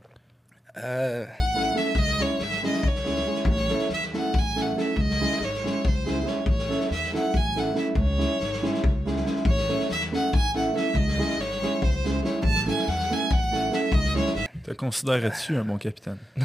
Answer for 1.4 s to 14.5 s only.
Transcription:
Already playing: A1 F#5
1.54 A3 C#4 E4 A4, snare
1.74 A3 C#4 E4 A4 E5, snare
1.95 C#2 D#5, kick
2.07 snare
2.18 G#3 C#4 E4 G#4 C#5, snare
2.39 G#1, snare
2.43 E5
2.51 snare
2.62 G#3 C#4 E4 G#4, snare
2.67 D#5
2.73 snare
2.83 C#2, kick
2.88 C#5
2.95 snare
3.05 G#3 C#4 E4 G#4, snare
3.15 snare
3.26 G#3 C#4 E4 G#4
3.35 snare
3.45 A1, kick
3.50 C#5
3.57 snare
3.68 A3 C#4 E4 A4, snare
3.79 snare
3.89 E2, snare
3.94 E5
4.02 snare
4.13 A3 C#4 E4 A4, snare
4.17 F#5
4.34 A1, kick
4.39 G#5
4.55 A3 C#4 E4 A4, snare
4.61 F#5
4.76 A3 C#4 E4 A4, snare
4.81 E5
4.91 E5
4.96 C#2, kick
5.01 D#5
5.10 snare
5.20 G#3 C#4 E4 G#4, snare
5.32 snare
5.40 G#1, snare
5.45 C#5
5.54 snare
5.64 G#3 C#4 E4 G#4, snare
5.85 C#2 C5, kick
6.04 G#3 C#4 E4 G#4, snare
6.24 G#3 C#4 E4 G#4, snare
6.28 C#5
6.46 A1 C#5, kick
6.59 snare
6.68 A3 C#4 E4 A4, snare
6.80 snare
6.90 E2 E5, snare
7.03 snare
7.12 A3 C#4 E4 A4 F#5, snare
7.34 A1 G#5, kick
7.55 A3 C#4 E4 A4 F#5, snare
7.74 A3 C#4 E4 A4, snare
7.79 E5
7.95 C#2, kick
8.00 C#5
8.17 G#3 C#4 E4 G#4, snare
8.40 G#1, snare
8.53 snare
8.62 G#3 C#4 E4 G#4, snare
8.74 snare
8.84 C#2, kick
9.05 G#3 C#4 E4 G#4, snare
9.16 snare
9.25 G#3 C#4 E4 G#4, snare
9.36 snare
9.45 A1 C#5, kick
9.58 snare
9.68 A3 C#4 E4 A4, snare
9.79 snare
9.89 E2 E5, snare
10.01 snare
10.11 A3 C#4 E4 A4 F#5, snare
10.33 A1 G#5, kick
10.54 A3 C#4 E4 A4 F#5, snare
10.73 A3 C#4 E4 A4 E5, snare
10.94 C#2 D#5, kick
11.08 snare
11.18 G#3 C#4 E4 G#4, snare
11.29 snare
11.37 G#1 C#5, snare
11.51 snare
11.62 G#3 C#4 E4 G#4, snare
11.82 C#2 C5, kick
12.04 G#3 C#4 E4 G#4, snare
12.24 G#3 C#4 E4 G#4 C#5, snare
12.42 A1 A5, kick
12.55 snare
12.65 A3 C#4 E4 A4 G#5, snare
12.77 snare
12.87 E2 F#5, snare
12.99 snare
13.10 A3 C#4 E4 A4 G#5, snare
13.31 A1 F#5, kick
13.51 A3 C#4 E4 A4, snare
13.71 A3 C#4 E4 A4 E5, snare
13.92 C#2 D#5, kick
14.04 snare
14.14 G#3 C#4 E4 G#4 C#5, snare
14.26 snare
14.35 G#1 E5, snare

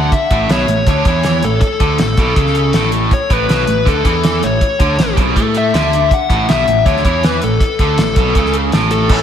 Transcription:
Already playing: D2 D3 F#5
0.12 E5, kick, closed hi-hat
0.31 A1 A2, kick, closed hi-hat
0.49 B1 B2 C#5, snare, closed hi-hat
0.67 A1 A2, closed hi-hat
0.87 D2 D3 C#5, kick, closed hi-hat
1.05 E2 E3, kick, closed hi-hat
1.23 snare, closed hi-hat
1.43 A1 A2 A4, closed hi-hat
1.61 A4, kick, closed hi-hat
1.80 D2 D3, kick, closed hi-hat
1.98 A1 A2, snare, closed hi-hat
2.17 B1 B2, kick, closed hi-hat
2.36 C#2 C#3, kick, closed hi-hat
2.47 snare
2.55 closed hi-hat
2.73 A1 A2, snare, closed hi-hat
2.92 closed hi-hat
3.11 C#5, kick, closed hi-hat
3.30 A1 A2 B4, kick, closed hi-hat
3.49 B1 B2, snare, closed hi-hat
3.67 A1 A2, closed hi-hat
3.86 D2 D3 A4, kick, closed hi-hat
4.05 E2 E3, kick, closed hi-hat
4.24 snare, closed hi-hat
4.43 A1 A2 C#5, closed hi-hat
4.61 kick, closed hi-hat
4.80 D2 D3, kick, closed hi-hat
4.99 A1 A2, snare, closed hi-hat
5.16 B1 B2, kick, closed hi-hat
5.36 A2 A3, kick, closed hi-hat
5.54 E5, closed hi-hat
5.74 D2 D3, snare, closed hi-hat
5.93 closed hi-hat
6.11 F#5, kick, closed hi-hat
6.30 A1 A2, kick, closed hi-hat
6.49 B1 B2 E5, snare, closed hi-hat
6.67 A1 A2, closed hi-hat
6.86 D2 D3 C#5, kick, closed hi-hat
6.97 snare
7.05 E2 E3, kick, closed hi-hat
7.23 B4, snare, closed hi-hat
7.42 A1 A2 A4, closed hi-hat
7.60 kick, closed hi-hat
7.79 D2 D3, kick, closed hi-hat
7.98 A1 A2, snare, closed hi-hat
8.16 B1 B2, kick, closed hi-hat
8.35 C#2 C#3, kick, closed hi-hat
8.45 snare
8.53 closed hi-hat
8.72 A1 A2, snare, closed hi-hat
8.91 A4, closed hi-hat
9.09 A1 A2 E3 A3 C#4 E4 C#5 A5 E6, kick, crash

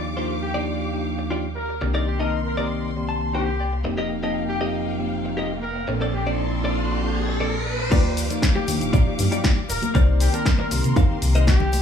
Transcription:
Already playing: D#2 F3 A#3 D4 D#4 G4 F5 D6
0.17 F3 A#3 D4 D#4 F4 G4 A#4 C5
0.43 G4
0.54 F3 A#3 D4 D#4 F4 G4 D5
0.93 F3 A#3 D4 D#4 G4
1.18 muted clean electric guitar stroke
1.30 F3 A#3 D4 D#4 F4 G4 D5
1.56 A#4, muted clean electric guitar stroke
1.69 muted clean electric guitar stroke
1.81 C2 D#3 A#3 C4 D4 G4 C6, muted clean electric guitar stroke
1.94 D#4 A#4 D5
2.07 G4
2.19 D#3 A#3 C4 D#4 A#4 D#5 A5
2.46 A#4
2.57 D#3 A#3 C4 D#4 G4 A#4 D5
2.96 D#3 A#3 C4 G4 D5
3.09 A5
3.21 muted clean electric guitar stroke
3.34 D#3 A#3 C4 D4 D#4 G4 A#4 C5 G5
3.60 D5, muted clean electric guitar stroke
3.73 muted clean electric guitar stroke
3.84 F1 F3 A#3 C4 D#4 G4 F5 G5, muted clean electric guitar stroke, riser
3.98 G4 A#4 D#5
4.23 F3 A#3 C4 D#4 G4 A#4 D#5 A5
4.49 G4
4.60 F3 A#3 C4 D#4 G4 A#4 D#5
4.99 F3 A#3 C4 D#4 G4
5.25 muted clean electric guitar stroke
5.37 F3 A#3 C4 D#4 G4 A#4 D#5
5.63 A#4, muted clean electric guitar stroke
5.75 muted clean electric guitar stroke
5.88 A#1 F3 A#3 C4 D4 A4 D5 A5 C6, muted clean electric guitar stroke
6.01 A4 C5 D5
6.14 G4
6.26 F3 A#3 C4 D4 A4 C5 D5
6.64 F3 A#3 C4 D4 A4 C5 D5
7.03 F3 A#3 C4 D4 A4
7.28 muted clean electric guitar stroke
7.40 F3 A#3 C4 D4 A4 C5 D5
7.66 muted clean electric guitar stroke
7.79 muted clean electric guitar stroke
7.91 D#2 F3 A#3 D#4 F4 G4 D5 F5 D6, kick, closed hi-hat, crash, shaker
8.17 open hi-hat, shaker
8.30 F3 A#3 D#4 A#4 D5, closed hi-hat, shaker
8.42 kick, snare, closed hi-hat, shaker
8.55 G4, muted clean electric guitar stroke, high conga
8.67 D#2 F3 A#3 D4 D#4 G4, muted clean electric guitar stroke, open hi-hat, shaker
8.81 D#1, closed hi-hat, shaker
8.93 A#1 D#4 F4 G4 D5, kick, closed hi-hat, shaker
9.06 F3 A#3 D#4 G4 D5
9.19 G2, open hi-hat, low conga, shaker
9.31 D#4 F4 G4 D5, closed hi-hat, shaker
9.44 F3 A#3 D4 D#4 G4, kick, snare, closed hi-hat, shaker
9.69 D#1 A#4, muted clean electric guitar stroke, open hi-hat, shaker
9.82 closed hi-hat, high conga, low conga, shaker
9.95 C2 D#3 A#3 C4 D#4 G4 A#4 C5 D5 C6, kick, closed hi-hat, low conga, shaker
10.20 G4, open hi-hat, shaker
10.33 D#3 A#3 C4 A#4 D5 A5, closed hi-hat, shaker
10.46 kick, snare, closed hi-hat, shaker
10.59 A#4, muted clean electric guitar stroke, high conga
10.71 C2 D#3 A#3 C4 G4 A#4, muted clean electric guitar stroke, open hi-hat, shaker
10.84 C3, closed hi-hat, shaker
10.96 F2 D#4 A#4 C5 F5, kick, closed hi-hat, shaker
11.09 D#3 A#3 C4 G4
11.22 C2, open hi-hat, shaker
11.34 D#4 A#4 C5 D#5, closed hi-hat, shaker
11.36 shaker
11.47 D#3 A#3 C4 D4 G4, kick, snare, closed hi-hat, shaker
11.60 C2, low conga
11.73 muted clean electric guitar stroke, open hi-hat, high conga, shaker

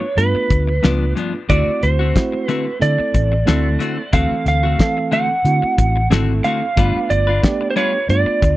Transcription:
Already playing: C#5
0.01 muted clean electric guitar stroke
0.16 G2 A3 B3 D4 F4 B4, closed hi-hat
0.35 muted fingered electric bass stroke, muted clean electric guitar stroke
0.50 D2, muted clean electric guitar stroke, kick, closed hi-hat
0.67 muted clean electric guitar stroke
0.82 C#2 G2 F3 A3 B3 D4 F4, snare, closed hi-hat
1.15 G2 F3 B3 D4, closed hi-hat
1.34 muted clean electric guitar stroke
1.49 D2 D3 A3 C4 E4 F#4 D5, kick, closed hi-hat
1.67 muted fingered electric bass stroke
1.83 D2 C5, muted clean electric guitar stroke, closed hi-hat
1.99 A3 C4 F#4
2.15 A3 C4 E4 F#4, muted clean electric guitar stroke, kick, snare, closed hi-hat
2.32 muted clean electric guitar stroke
2.46 D3 A3 C4 B4, closed hi-hat
2.51 F#4
2.66 muted clean electric guitar stroke
2.80 D3 A3 C4 E4 A4 D5, closed hi-hat
2.98 muted clean electric guitar stroke, muted fingered electric bass stroke
3.14 A1, muted clean electric guitar stroke, kick, closed hi-hat
3.32 muted clean electric guitar stroke
3.46 D2 D3 A3 C4 E4 F#4 A4, snare, closed hi-hat
3.79 D3 A3 C4 F#4, closed hi-hat
3.98 muted clean electric guitar stroke
4.13 D2 D3 E3 A3 C4 F#4 A4 F5, kick, closed hi-hat
4.31 muted fingered electric bass stroke
4.46 D2 F5, muted clean electric guitar stroke, snare, closed hi-hat
4.63 A3 C4 F#4
4.78 E3 A3 C4 A4, muted clean electric guitar stroke, kick, snare, closed hi-hat
4.97 muted clean electric guitar stroke
5.12 D3 A3 C4 F#4 F#5, closed hi-hat
5.29 muted clean electric guitar stroke
5.45 D3 A3 C4 E4 F#4, closed hi-hat
5.62 muted clean electric guitar stroke, muted fingered electric bass stroke
5.78 A1, muted clean electric guitar stroke, kick, closed hi-hat
5.96 muted clean electric guitar stroke
6.10 G#1 D3 A3 C4 E4 F#4 A4, snare, closed hi-hat
6.44 D3 A3 C4 F#4 F5, closed hi-hat
6.61 muted clean electric guitar stroke
6.76 G1 G3 A3 B3 D4 F4 B4, kick, closed hi-hat
7.10 G1 D5, muted clean electric guitar stroke, closed hi-hat
7.27 D4 F4 B4
7.43 A3 B3 D4 G4, muted clean electric guitar stroke, kick, snare, closed hi-hat
7.61 muted clean electric guitar stroke
7.71 C5
7.76 G3 D4 F4 B4 C#5, closed hi-hat
7.93 muted clean electric guitar stroke
8.09 G2 A3 B3 D4 F4 D5, closed hi-hat
8.26 muted fingered electric bass stroke, muted clean electric guitar stroke
8.42 D2, muted clean electric guitar stroke, kick, closed hi-hat

